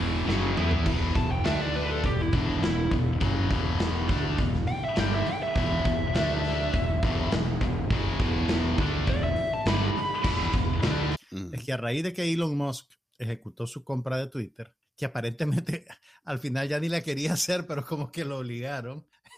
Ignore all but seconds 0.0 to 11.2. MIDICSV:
0, 0, Header, 1, 9, 480
1, 0, Start_track
1, 0, Tempo, 585938
1, 714, Time_signature, 4, 2, 24, 8
1, 9150, End_track
2, 0, Start_track
2, 0, Title_t, "Lead electric guitar"
2, 0, Program_c, 0, 29
2, 951, Note_on_c, 0, 81, 105
2, 1069, Note_off_c, 0, 81, 0
2, 1076, Note_on_c, 0, 79, 83
2, 1186, Note_on_c, 0, 76, 88
2, 1191, Note_off_c, 0, 79, 0
2, 1321, Note_off_c, 0, 76, 0
2, 1321, Note_on_c, 0, 74, 78
2, 1434, Note_off_c, 0, 74, 0
2, 1439, Note_on_c, 0, 71, 84
2, 1553, Note_off_c, 0, 71, 0
2, 1570, Note_on_c, 0, 69, 83
2, 1679, Note_off_c, 0, 69, 0
2, 1684, Note_on_c, 0, 67, 98
2, 1818, Note_off_c, 0, 67, 0
2, 1818, Note_on_c, 0, 64, 79
2, 1924, Note_off_c, 0, 64, 0
2, 1924, Note_on_c, 0, 62, 97
2, 2146, Note_off_c, 0, 62, 0
2, 2150, Note_on_c, 0, 64, 100
2, 2385, Note_off_c, 0, 64, 0
2, 3830, Note_on_c, 0, 79, 107
2, 3949, Note_off_c, 0, 79, 0
2, 3969, Note_on_c, 0, 76, 84
2, 4090, Note_off_c, 0, 76, 0
2, 4090, Note_on_c, 0, 79, 78
2, 4199, Note_off_c, 0, 79, 0
2, 4221, Note_on_c, 0, 76, 72
2, 4325, Note_off_c, 0, 76, 0
2, 4337, Note_on_c, 0, 79, 93
2, 4443, Note_off_c, 0, 79, 0
2, 4448, Note_on_c, 0, 76, 75
2, 4558, Note_off_c, 0, 76, 0
2, 4587, Note_on_c, 0, 76, 112
2, 5978, Note_off_c, 0, 76, 0
2, 7447, Note_on_c, 0, 74, 114
2, 7557, Note_off_c, 0, 74, 0
2, 7566, Note_on_c, 0, 76, 89
2, 7793, Note_off_c, 0, 76, 0
2, 7810, Note_on_c, 0, 81, 86
2, 7919, Note_off_c, 0, 81, 0
2, 7919, Note_on_c, 0, 83, 91
2, 9150, Note_off_c, 0, 83, 0
2, 9150, End_track
3, 0, Start_track
3, 0, Title_t, "Distorted electric guitar"
3, 0, Program_c, 1, 30
3, 0, Note_on_c, 1, 40, 107
3, 0, Note_on_c, 1, 47, 106
3, 0, Note_on_c, 1, 52, 109
3, 221, Note_off_c, 1, 40, 0
3, 224, Note_off_c, 1, 47, 0
3, 224, Note_off_c, 1, 52, 0
3, 224, Note_on_c, 1, 42, 96
3, 227, Note_on_c, 1, 54, 98
3, 232, Note_on_c, 1, 49, 95
3, 459, Note_off_c, 1, 49, 0
3, 462, Note_off_c, 1, 42, 0
3, 463, Note_off_c, 1, 54, 0
3, 463, Note_on_c, 1, 52, 81
3, 471, Note_on_c, 1, 59, 81
3, 471, Note_on_c, 1, 64, 78
3, 701, Note_off_c, 1, 52, 0
3, 705, Note_off_c, 1, 59, 0
3, 705, Note_off_c, 1, 64, 0
3, 710, Note_on_c, 1, 40, 80
3, 715, Note_on_c, 1, 52, 96
3, 716, Note_on_c, 1, 47, 87
3, 945, Note_off_c, 1, 40, 0
3, 947, Note_off_c, 1, 52, 0
3, 948, Note_off_c, 1, 47, 0
3, 955, Note_on_c, 1, 40, 55
3, 960, Note_on_c, 1, 47, 65
3, 1146, Note_off_c, 1, 40, 0
3, 1149, Note_off_c, 1, 47, 0
3, 1180, Note_on_c, 1, 50, 83
3, 1180, Note_on_c, 1, 57, 80
3, 1185, Note_on_c, 1, 62, 111
3, 1660, Note_off_c, 1, 50, 0
3, 1660, Note_off_c, 1, 57, 0
3, 1662, Note_off_c, 1, 62, 0
3, 1679, Note_on_c, 1, 40, 71
3, 1684, Note_on_c, 1, 47, 73
3, 1868, Note_off_c, 1, 40, 0
3, 1871, Note_off_c, 1, 47, 0
3, 1915, Note_on_c, 1, 40, 84
3, 1915, Note_on_c, 1, 47, 75
3, 1915, Note_on_c, 1, 52, 82
3, 2144, Note_off_c, 1, 40, 0
3, 2147, Note_off_c, 1, 47, 0
3, 2147, Note_off_c, 1, 52, 0
3, 2154, Note_on_c, 1, 40, 64
3, 2158, Note_on_c, 1, 47, 67
3, 2346, Note_off_c, 1, 40, 0
3, 2348, Note_off_c, 1, 47, 0
3, 2401, Note_on_c, 1, 40, 53
3, 2402, Note_on_c, 1, 47, 71
3, 2590, Note_off_c, 1, 40, 0
3, 2590, Note_off_c, 1, 47, 0
3, 2625, Note_on_c, 1, 42, 86
3, 2628, Note_on_c, 1, 49, 89
3, 2635, Note_on_c, 1, 54, 94
3, 2862, Note_off_c, 1, 42, 0
3, 2864, Note_off_c, 1, 49, 0
3, 2867, Note_off_c, 1, 54, 0
3, 2873, Note_on_c, 1, 47, 82
3, 2874, Note_on_c, 1, 40, 79
3, 2880, Note_on_c, 1, 52, 94
3, 3346, Note_off_c, 1, 47, 0
3, 3347, Note_off_c, 1, 40, 0
3, 3350, Note_off_c, 1, 52, 0
3, 3361, Note_on_c, 1, 50, 89
3, 3364, Note_on_c, 1, 57, 100
3, 3367, Note_on_c, 1, 62, 107
3, 3591, Note_off_c, 1, 50, 0
3, 3592, Note_off_c, 1, 57, 0
3, 3594, Note_off_c, 1, 62, 0
3, 3616, Note_on_c, 1, 40, 70
3, 3617, Note_on_c, 1, 47, 75
3, 3797, Note_off_c, 1, 40, 0
3, 3798, Note_off_c, 1, 47, 0
3, 4080, Note_on_c, 1, 43, 88
3, 4088, Note_on_c, 1, 50, 96
3, 4093, Note_on_c, 1, 55, 92
3, 4310, Note_off_c, 1, 43, 0
3, 4314, Note_off_c, 1, 50, 0
3, 4317, Note_off_c, 1, 55, 0
3, 4567, Note_on_c, 1, 40, 90
3, 4569, Note_on_c, 1, 47, 100
3, 4570, Note_on_c, 1, 52, 108
3, 4794, Note_off_c, 1, 40, 0
3, 4795, Note_off_c, 1, 47, 0
3, 4795, Note_off_c, 1, 52, 0
3, 4811, Note_on_c, 1, 40, 61
3, 4814, Note_on_c, 1, 47, 66
3, 4995, Note_off_c, 1, 40, 0
3, 4997, Note_off_c, 1, 47, 0
3, 5055, Note_on_c, 1, 62, 102
3, 5057, Note_on_c, 1, 50, 94
3, 5059, Note_on_c, 1, 57, 92
3, 5518, Note_off_c, 1, 62, 0
3, 5519, Note_off_c, 1, 50, 0
3, 5520, Note_off_c, 1, 57, 0
3, 5533, Note_on_c, 1, 40, 69
3, 5535, Note_on_c, 1, 47, 78
3, 5716, Note_off_c, 1, 40, 0
3, 5717, Note_off_c, 1, 47, 0
3, 5775, Note_on_c, 1, 40, 86
3, 5778, Note_on_c, 1, 47, 78
3, 5784, Note_on_c, 1, 52, 80
3, 5997, Note_off_c, 1, 40, 0
3, 5999, Note_off_c, 1, 47, 0
3, 6002, Note_off_c, 1, 52, 0
3, 6015, Note_on_c, 1, 40, 60
3, 6020, Note_on_c, 1, 47, 69
3, 6197, Note_off_c, 1, 40, 0
3, 6199, Note_off_c, 1, 47, 0
3, 6248, Note_on_c, 1, 40, 50
3, 6253, Note_on_c, 1, 47, 63
3, 6433, Note_off_c, 1, 40, 0
3, 6436, Note_off_c, 1, 47, 0
3, 6491, Note_on_c, 1, 49, 91
3, 6492, Note_on_c, 1, 42, 88
3, 6496, Note_on_c, 1, 54, 98
3, 6715, Note_off_c, 1, 49, 0
3, 6716, Note_off_c, 1, 42, 0
3, 6718, Note_off_c, 1, 54, 0
3, 6731, Note_on_c, 1, 47, 81
3, 6732, Note_on_c, 1, 40, 78
3, 6741, Note_on_c, 1, 52, 96
3, 7195, Note_off_c, 1, 47, 0
3, 7196, Note_off_c, 1, 40, 0
3, 7200, Note_off_c, 1, 52, 0
3, 7205, Note_on_c, 1, 50, 88
3, 7210, Note_on_c, 1, 57, 94
3, 7217, Note_on_c, 1, 62, 103
3, 7432, Note_off_c, 1, 50, 0
3, 7435, Note_off_c, 1, 57, 0
3, 7438, Note_off_c, 1, 62, 0
3, 7465, Note_on_c, 1, 47, 83
3, 7466, Note_on_c, 1, 40, 67
3, 7641, Note_off_c, 1, 47, 0
3, 7642, Note_off_c, 1, 40, 0
3, 7939, Note_on_c, 1, 43, 85
3, 7944, Note_on_c, 1, 55, 91
3, 7947, Note_on_c, 1, 50, 90
3, 8159, Note_off_c, 1, 43, 0
3, 8161, Note_off_c, 1, 55, 0
3, 8163, Note_off_c, 1, 50, 0
3, 8386, Note_on_c, 1, 40, 84
3, 8396, Note_on_c, 1, 52, 100
3, 8397, Note_on_c, 1, 47, 92
3, 8621, Note_off_c, 1, 47, 0
3, 8622, Note_off_c, 1, 40, 0
3, 8627, Note_off_c, 1, 52, 0
3, 8631, Note_on_c, 1, 47, 63
3, 8636, Note_on_c, 1, 40, 53
3, 8824, Note_off_c, 1, 47, 0
3, 8826, Note_off_c, 1, 40, 0
3, 8875, Note_on_c, 1, 50, 91
3, 8876, Note_on_c, 1, 57, 94
3, 8884, Note_on_c, 1, 62, 100
3, 9150, Note_off_c, 1, 50, 0
3, 9150, Note_off_c, 1, 57, 0
3, 9150, Note_off_c, 1, 62, 0
3, 9150, End_track
4, 0, Start_track
4, 0, Title_t, "Overdriven electric guitar"
4, 0, Program_c, 2, 29
4, 3583, Note_on_c, 2, 40, 56
4, 3781, Note_off_c, 2, 40, 0
4, 9150, End_track
5, 0, Start_track
5, 0, Title_t, "Fingered electric bass"
5, 0, Program_c, 3, 33
5, 0, Note_on_c, 3, 28, 92
5, 198, Note_off_c, 3, 28, 0
5, 224, Note_on_c, 3, 30, 99
5, 452, Note_off_c, 3, 30, 0
5, 472, Note_on_c, 3, 40, 96
5, 696, Note_off_c, 3, 40, 0
5, 706, Note_on_c, 3, 28, 81
5, 932, Note_off_c, 3, 28, 0
5, 945, Note_on_c, 3, 28, 61
5, 1172, Note_off_c, 3, 28, 0
5, 1202, Note_on_c, 3, 38, 89
5, 1645, Note_off_c, 3, 38, 0
5, 1673, Note_on_c, 3, 28, 80
5, 1897, Note_off_c, 3, 28, 0
5, 1908, Note_on_c, 3, 28, 103
5, 2134, Note_off_c, 3, 28, 0
5, 2145, Note_on_c, 3, 28, 78
5, 2372, Note_off_c, 3, 28, 0
5, 2391, Note_on_c, 3, 28, 74
5, 2616, Note_off_c, 3, 28, 0
5, 2633, Note_on_c, 3, 30, 88
5, 2857, Note_off_c, 3, 30, 0
5, 2876, Note_on_c, 3, 28, 81
5, 3323, Note_off_c, 3, 28, 0
5, 3354, Note_on_c, 3, 38, 95
5, 3578, Note_off_c, 3, 38, 0
5, 3594, Note_on_c, 3, 28, 82
5, 3818, Note_off_c, 3, 28, 0
5, 4078, Note_on_c, 3, 31, 95
5, 4300, Note_off_c, 3, 31, 0
5, 4555, Note_on_c, 3, 28, 80
5, 4778, Note_off_c, 3, 28, 0
5, 4790, Note_on_c, 3, 28, 73
5, 5016, Note_off_c, 3, 28, 0
5, 5028, Note_on_c, 3, 38, 101
5, 5478, Note_off_c, 3, 38, 0
5, 5520, Note_on_c, 3, 28, 86
5, 5741, Note_off_c, 3, 28, 0
5, 5762, Note_on_c, 3, 28, 94
5, 5982, Note_off_c, 3, 28, 0
5, 6001, Note_on_c, 3, 28, 83
5, 6221, Note_off_c, 3, 28, 0
5, 6233, Note_on_c, 3, 28, 87
5, 6457, Note_off_c, 3, 28, 0
5, 6474, Note_on_c, 3, 30, 95
5, 6697, Note_off_c, 3, 30, 0
5, 6712, Note_on_c, 3, 28, 77
5, 7160, Note_off_c, 3, 28, 0
5, 7191, Note_on_c, 3, 38, 92
5, 7415, Note_off_c, 3, 38, 0
5, 7431, Note_on_c, 3, 28, 72
5, 7655, Note_off_c, 3, 28, 0
5, 7909, Note_on_c, 3, 31, 91
5, 8134, Note_off_c, 3, 31, 0
5, 8389, Note_on_c, 3, 28, 84
5, 8614, Note_off_c, 3, 28, 0
5, 8635, Note_on_c, 3, 28, 63
5, 8857, Note_off_c, 3, 28, 0
5, 8870, Note_on_c, 3, 38, 95
5, 9150, Note_off_c, 3, 38, 0
5, 9150, End_track
6, 0, Start_track
6, 0, Title_t, "Muted distorted electric guitar strokes"
6, 4334, Note_on_c, 9, 29, 52
6, 4416, Note_off_c, 9, 29, 0
6, 8164, Note_on_c, 9, 29, 52
6, 8246, Note_off_c, 9, 29, 0
6, 9150, End_track
7, 0, Start_track
7, 0, Title_t, "Muted fingered electric bass strokes"
7, 4315, Note_on_c, 9, 29, 45
7, 4397, Note_off_c, 9, 29, 0
7, 8144, Note_on_c, 9, 29, 42
7, 8226, Note_off_c, 9, 29, 0
7, 9150, End_track
8, 0, Start_track
8, 0, Title_t, "Muted overdriven electric guitar strokes"
8, 4307, Note_on_c, 9, 29, 51
8, 4389, Note_off_c, 9, 29, 0
8, 8156, Note_on_c, 9, 29, 54
8, 8238, Note_off_c, 9, 29, 0
8, 9150, End_track
9, 0, Start_track
9, 0, Title_t, "Drums"
9, 234, Note_on_c, 9, 38, 68
9, 316, Note_off_c, 9, 38, 0
9, 469, Note_on_c, 9, 45, 96
9, 551, Note_off_c, 9, 45, 0
9, 582, Note_on_c, 9, 43, 92
9, 663, Note_off_c, 9, 43, 0
9, 702, Note_on_c, 9, 49, 102
9, 703, Note_on_c, 9, 36, 102
9, 784, Note_off_c, 9, 49, 0
9, 785, Note_off_c, 9, 36, 0
9, 944, Note_on_c, 9, 36, 98
9, 949, Note_on_c, 9, 46, 61
9, 1026, Note_off_c, 9, 36, 0
9, 1031, Note_off_c, 9, 46, 0
9, 1184, Note_on_c, 9, 46, 82
9, 1192, Note_on_c, 9, 38, 123
9, 1266, Note_off_c, 9, 46, 0
9, 1274, Note_off_c, 9, 38, 0
9, 1426, Note_on_c, 9, 46, 51
9, 1508, Note_off_c, 9, 46, 0
9, 1669, Note_on_c, 9, 36, 87
9, 1676, Note_on_c, 9, 46, 68
9, 1751, Note_off_c, 9, 36, 0
9, 1758, Note_off_c, 9, 46, 0
9, 1909, Note_on_c, 9, 36, 98
9, 1920, Note_on_c, 9, 46, 61
9, 1991, Note_off_c, 9, 36, 0
9, 2002, Note_off_c, 9, 46, 0
9, 2154, Note_on_c, 9, 46, 80
9, 2161, Note_on_c, 9, 38, 118
9, 2236, Note_off_c, 9, 46, 0
9, 2243, Note_off_c, 9, 38, 0
9, 2387, Note_on_c, 9, 36, 86
9, 2387, Note_on_c, 9, 46, 60
9, 2469, Note_off_c, 9, 36, 0
9, 2469, Note_off_c, 9, 46, 0
9, 2631, Note_on_c, 9, 36, 104
9, 2634, Note_on_c, 9, 46, 67
9, 2713, Note_off_c, 9, 36, 0
9, 2716, Note_off_c, 9, 46, 0
9, 2873, Note_on_c, 9, 36, 94
9, 2880, Note_on_c, 9, 46, 58
9, 2955, Note_off_c, 9, 36, 0
9, 2962, Note_off_c, 9, 46, 0
9, 3109, Note_on_c, 9, 46, 78
9, 3116, Note_on_c, 9, 38, 124
9, 3191, Note_off_c, 9, 46, 0
9, 3198, Note_off_c, 9, 38, 0
9, 3353, Note_on_c, 9, 36, 102
9, 3360, Note_on_c, 9, 46, 62
9, 3367, Note_on_c, 9, 38, 28
9, 3435, Note_off_c, 9, 36, 0
9, 3442, Note_off_c, 9, 46, 0
9, 3449, Note_off_c, 9, 38, 0
9, 3591, Note_on_c, 9, 46, 66
9, 3593, Note_on_c, 9, 36, 92
9, 3673, Note_off_c, 9, 46, 0
9, 3675, Note_off_c, 9, 36, 0
9, 3718, Note_on_c, 9, 38, 30
9, 3800, Note_off_c, 9, 38, 0
9, 3827, Note_on_c, 9, 46, 57
9, 3909, Note_off_c, 9, 46, 0
9, 4064, Note_on_c, 9, 46, 92
9, 4071, Note_on_c, 9, 38, 116
9, 4146, Note_off_c, 9, 46, 0
9, 4153, Note_off_c, 9, 38, 0
9, 4313, Note_on_c, 9, 46, 66
9, 4395, Note_off_c, 9, 46, 0
9, 4550, Note_on_c, 9, 46, 82
9, 4553, Note_on_c, 9, 36, 96
9, 4632, Note_off_c, 9, 46, 0
9, 4635, Note_off_c, 9, 36, 0
9, 4796, Note_on_c, 9, 36, 94
9, 4797, Note_on_c, 9, 46, 61
9, 4878, Note_off_c, 9, 36, 0
9, 4879, Note_off_c, 9, 46, 0
9, 5037, Note_on_c, 9, 46, 85
9, 5044, Note_on_c, 9, 38, 121
9, 5119, Note_off_c, 9, 46, 0
9, 5126, Note_off_c, 9, 38, 0
9, 5282, Note_on_c, 9, 46, 57
9, 5289, Note_on_c, 9, 38, 32
9, 5363, Note_off_c, 9, 46, 0
9, 5371, Note_off_c, 9, 38, 0
9, 5519, Note_on_c, 9, 36, 81
9, 5521, Note_on_c, 9, 46, 78
9, 5601, Note_off_c, 9, 36, 0
9, 5603, Note_off_c, 9, 46, 0
9, 5758, Note_on_c, 9, 36, 102
9, 5759, Note_on_c, 9, 46, 61
9, 5840, Note_off_c, 9, 36, 0
9, 5841, Note_off_c, 9, 46, 0
9, 5994, Note_on_c, 9, 46, 76
9, 6001, Note_on_c, 9, 38, 124
9, 6076, Note_off_c, 9, 46, 0
9, 6083, Note_off_c, 9, 38, 0
9, 6236, Note_on_c, 9, 36, 88
9, 6239, Note_on_c, 9, 46, 51
9, 6318, Note_off_c, 9, 36, 0
9, 6321, Note_off_c, 9, 46, 0
9, 6477, Note_on_c, 9, 36, 104
9, 6480, Note_on_c, 9, 46, 70
9, 6559, Note_off_c, 9, 36, 0
9, 6562, Note_off_c, 9, 46, 0
9, 6715, Note_on_c, 9, 36, 107
9, 6719, Note_on_c, 9, 46, 57
9, 6797, Note_off_c, 9, 36, 0
9, 6801, Note_off_c, 9, 46, 0
9, 6949, Note_on_c, 9, 46, 83
9, 6957, Note_on_c, 9, 38, 121
9, 7031, Note_off_c, 9, 46, 0
9, 7039, Note_off_c, 9, 38, 0
9, 7193, Note_on_c, 9, 36, 102
9, 7193, Note_on_c, 9, 46, 50
9, 7275, Note_off_c, 9, 36, 0
9, 7275, Note_off_c, 9, 46, 0
9, 7430, Note_on_c, 9, 46, 70
9, 7432, Note_on_c, 9, 36, 90
9, 7512, Note_off_c, 9, 46, 0
9, 7514, Note_off_c, 9, 36, 0
9, 7667, Note_on_c, 9, 46, 59
9, 7749, Note_off_c, 9, 46, 0
9, 7910, Note_on_c, 9, 46, 85
9, 7917, Note_on_c, 9, 38, 120
9, 7992, Note_off_c, 9, 46, 0
9, 7999, Note_off_c, 9, 38, 0
9, 8156, Note_on_c, 9, 46, 63
9, 8238, Note_off_c, 9, 46, 0
9, 8388, Note_on_c, 9, 57, 100
9, 8391, Note_on_c, 9, 36, 106
9, 8470, Note_off_c, 9, 57, 0
9, 8473, Note_off_c, 9, 36, 0
9, 8625, Note_on_c, 9, 46, 64
9, 8631, Note_on_c, 9, 36, 91
9, 8707, Note_off_c, 9, 46, 0
9, 8712, Note_off_c, 9, 36, 0
9, 8868, Note_on_c, 9, 46, 85
9, 8875, Note_on_c, 9, 38, 120
9, 8950, Note_off_c, 9, 46, 0
9, 8957, Note_off_c, 9, 38, 0
9, 9108, Note_on_c, 9, 46, 55
9, 9115, Note_on_c, 9, 38, 35
9, 9150, Note_off_c, 9, 38, 0
9, 9150, Note_off_c, 9, 46, 0
9, 9150, End_track
0, 0, End_of_file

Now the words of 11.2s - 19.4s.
Ujú. es que a raíz de que Elon Musk ejecutó su compra de Twitter, que aparentemente al final ya ni la quería hacer, pero como que lo obligaron